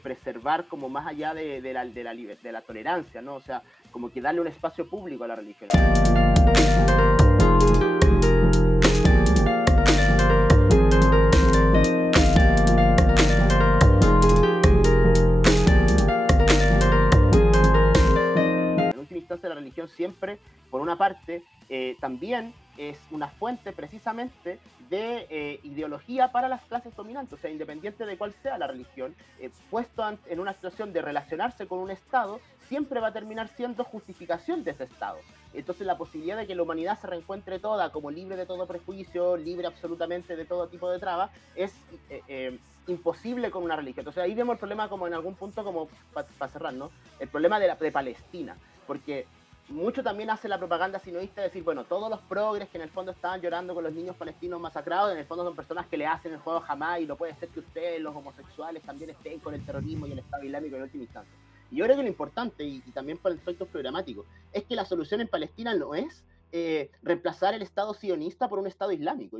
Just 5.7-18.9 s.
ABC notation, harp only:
X:1
M:4/4
L:1/16
Q:1/4=145
K:Gphr
V:1 name="Harp"
d4 f3 B2 d2 c B4 | F2 A2 G2 A2 B6 A2 | d4 f3 B2 d2 c B4 | A2 c2 B2 c2 d2 e4 f2 |
d4 f3 B2 d2 c B4 | F2 A2 G2 A2 B6 A2 | d4 f3 B2 d2 c B4 | A2 c2 B2 c2 d2 e4 f2 |]